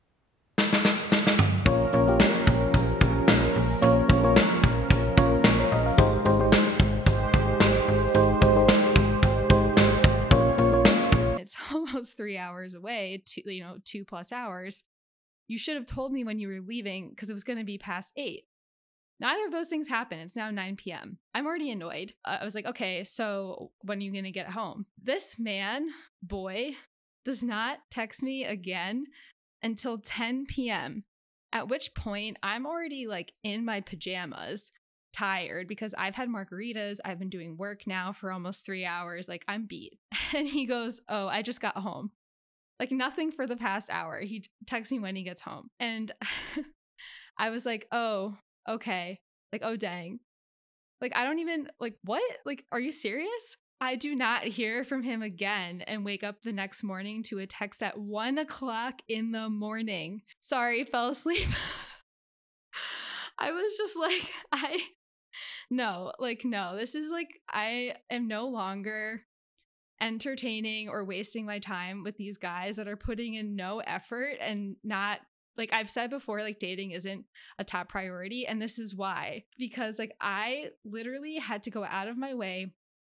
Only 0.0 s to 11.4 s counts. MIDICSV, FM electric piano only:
0, 0, Header, 1, 2, 480
1, 0, Start_track
1, 0, Tempo, 540541
1, 1476, Time_signature, 4, 2, 24, 8
1, 10101, End_track
2, 0, Start_track
2, 0, Title_t, "FM electric piano"
2, 0, Program_c, 0, 5
2, 1470, Note_on_c, 0, 58, 77
2, 1473, Note_on_c, 0, 61, 69
2, 1476, Note_on_c, 0, 65, 75
2, 1478, Note_on_c, 0, 73, 89
2, 1639, Note_off_c, 0, 58, 0
2, 1640, Note_off_c, 0, 61, 0
2, 1642, Note_off_c, 0, 65, 0
2, 1643, Note_off_c, 0, 73, 0
2, 1666, Control_c, 0, 64, 127
2, 1711, Note_on_c, 0, 58, 76
2, 1713, Note_on_c, 0, 61, 72
2, 1718, Note_on_c, 0, 65, 72
2, 1719, Note_on_c, 0, 73, 89
2, 1800, Note_off_c, 0, 58, 0
2, 1801, Note_off_c, 0, 61, 0
2, 1804, Note_off_c, 0, 65, 0
2, 1804, Note_off_c, 0, 73, 0
2, 1838, Note_on_c, 0, 58, 75
2, 1842, Note_on_c, 0, 61, 74
2, 1846, Note_on_c, 0, 65, 72
2, 1851, Note_on_c, 0, 67, 83
2, 2466, Note_off_c, 0, 58, 0
2, 2468, Note_off_c, 0, 61, 0
2, 2470, Note_off_c, 0, 65, 0
2, 2473, Note_off_c, 0, 67, 0
2, 3387, Note_on_c, 0, 58, 83
2, 3390, Note_on_c, 0, 61, 75
2, 3394, Note_on_c, 0, 65, 71
2, 3396, Note_on_c, 0, 73, 92
2, 3558, Note_off_c, 0, 58, 0
2, 3559, Note_off_c, 0, 61, 0
2, 3561, Note_off_c, 0, 65, 0
2, 3562, Note_off_c, 0, 73, 0
2, 3628, Note_on_c, 0, 58, 80
2, 3631, Note_on_c, 0, 61, 73
2, 3634, Note_on_c, 0, 65, 69
2, 3638, Note_on_c, 0, 73, 83
2, 3719, Note_off_c, 0, 58, 0
2, 3720, Note_off_c, 0, 61, 0
2, 3722, Note_off_c, 0, 65, 0
2, 3724, Note_off_c, 0, 73, 0
2, 3760, Note_on_c, 0, 58, 75
2, 3765, Note_on_c, 0, 61, 73
2, 3768, Note_on_c, 0, 65, 72
2, 3770, Note_on_c, 0, 73, 87
2, 4310, Note_off_c, 0, 58, 0
2, 4312, Note_off_c, 0, 61, 0
2, 4313, Note_off_c, 0, 65, 0
2, 4315, Note_off_c, 0, 73, 0
2, 4590, Note_on_c, 0, 58, 80
2, 4594, Note_on_c, 0, 61, 72
2, 4596, Note_on_c, 0, 65, 70
2, 4601, Note_on_c, 0, 73, 85
2, 4838, Note_off_c, 0, 73, 0
2, 4968, Note_on_c, 0, 73, 60
2, 5068, Note_off_c, 0, 58, 0
2, 5069, Note_off_c, 0, 61, 0
2, 5070, Note_off_c, 0, 65, 0
2, 5070, Note_off_c, 0, 73, 0
2, 5078, Note_on_c, 0, 75, 66
2, 5202, Note_off_c, 0, 75, 0
2, 5205, Note_on_c, 0, 77, 63
2, 5308, Note_on_c, 0, 56, 84
2, 5311, Note_on_c, 0, 63, 74
2, 5314, Note_on_c, 0, 67, 77
2, 5317, Note_on_c, 0, 72, 88
2, 5325, Control_c, 0, 64, 0
2, 5434, Note_off_c, 0, 77, 0
2, 5478, Note_off_c, 0, 56, 0
2, 5480, Note_off_c, 0, 63, 0
2, 5481, Note_off_c, 0, 67, 0
2, 5482, Note_off_c, 0, 72, 0
2, 5504, Control_c, 0, 64, 127
2, 5548, Note_on_c, 0, 56, 77
2, 5550, Note_on_c, 0, 63, 74
2, 5554, Note_on_c, 0, 67, 74
2, 5558, Note_on_c, 0, 72, 89
2, 5639, Note_off_c, 0, 56, 0
2, 5640, Note_off_c, 0, 63, 0
2, 5641, Note_off_c, 0, 67, 0
2, 5644, Note_off_c, 0, 72, 0
2, 5678, Note_on_c, 0, 56, 81
2, 5681, Note_on_c, 0, 63, 71
2, 5686, Note_on_c, 0, 67, 70
2, 5689, Note_on_c, 0, 72, 87
2, 6306, Note_off_c, 0, 56, 0
2, 6307, Note_off_c, 0, 63, 0
2, 6310, Note_off_c, 0, 67, 0
2, 6312, Note_off_c, 0, 72, 0
2, 7232, Note_on_c, 0, 56, 84
2, 7234, Note_on_c, 0, 63, 73
2, 7240, Note_on_c, 0, 67, 70
2, 7242, Note_on_c, 0, 72, 89
2, 7400, Note_off_c, 0, 56, 0
2, 7401, Note_off_c, 0, 63, 0
2, 7404, Note_off_c, 0, 67, 0
2, 7405, Note_off_c, 0, 72, 0
2, 7466, Note_on_c, 0, 56, 81
2, 7470, Note_on_c, 0, 63, 73
2, 7474, Note_on_c, 0, 67, 73
2, 7479, Note_on_c, 0, 72, 86
2, 7558, Note_off_c, 0, 56, 0
2, 7560, Note_off_c, 0, 63, 0
2, 7562, Note_off_c, 0, 67, 0
2, 7564, Note_off_c, 0, 72, 0
2, 7600, Note_on_c, 0, 56, 78
2, 7603, Note_on_c, 0, 63, 71
2, 7606, Note_on_c, 0, 67, 75
2, 7611, Note_on_c, 0, 72, 84
2, 8150, Note_off_c, 0, 56, 0
2, 8151, Note_off_c, 0, 63, 0
2, 8153, Note_off_c, 0, 67, 0
2, 8155, Note_off_c, 0, 72, 0
2, 8431, Note_on_c, 0, 56, 76
2, 8434, Note_on_c, 0, 63, 67
2, 8437, Note_on_c, 0, 67, 69
2, 8441, Note_on_c, 0, 72, 85
2, 8908, Note_off_c, 0, 56, 0
2, 8910, Note_off_c, 0, 63, 0
2, 8911, Note_off_c, 0, 67, 0
2, 8913, Note_off_c, 0, 72, 0
2, 9153, Note_on_c, 0, 58, 80
2, 9157, Note_on_c, 0, 61, 73
2, 9160, Note_on_c, 0, 65, 73
2, 9165, Control_c, 0, 64, 0
2, 9165, Note_on_c, 0, 73, 87
2, 9320, Note_off_c, 0, 58, 0
2, 9323, Note_off_c, 0, 61, 0
2, 9324, Note_off_c, 0, 65, 0
2, 9326, Note_off_c, 0, 73, 0
2, 9343, Control_c, 0, 64, 127
2, 9392, Note_on_c, 0, 58, 79
2, 9397, Note_on_c, 0, 61, 68
2, 9401, Note_on_c, 0, 65, 71
2, 9403, Note_on_c, 0, 73, 84
2, 9481, Note_off_c, 0, 58, 0
2, 9483, Note_off_c, 0, 61, 0
2, 9485, Note_off_c, 0, 65, 0
2, 9486, Note_off_c, 0, 73, 0
2, 9522, Note_on_c, 0, 58, 76
2, 9526, Note_on_c, 0, 61, 69
2, 9531, Note_on_c, 0, 65, 68
2, 9533, Note_on_c, 0, 73, 88
2, 10101, Note_off_c, 0, 58, 0
2, 10101, Note_off_c, 0, 61, 0
2, 10101, Note_off_c, 0, 65, 0
2, 10101, Note_off_c, 0, 73, 0
2, 10101, End_track
0, 0, End_of_file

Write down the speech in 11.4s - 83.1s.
it's almost three hours away, two, you know, two plus hours, you should have told me when you were leaving because it was going to be past eight. Neither of those things happen. It's now 9 p.m. I'm already annoyed. I was like, okay, so when are you going to get home? This man, boy, does not text me again until 10 p.m., at which point I'm already like in my pajamas, tired because I've had margaritas. I've been doing work now for almost three hours. Like I'm beat. And he goes, Oh, I just got home. Like nothing for the past hour. He texts me when he gets home. And I was like, Oh, okay. Like, oh, dang. Like, I don't even, like, what? Like, are you serious? I do not hear from him again and wake up the next morning to a text at one o'clock in the morning. Sorry, fell asleep. I was just like, I, no, like, no, this is like, I am no longer entertaining or wasting my time with these guys that are putting in no effort and not like I've said before, like dating isn't a top priority. And this is why, because like I literally had to go out of my way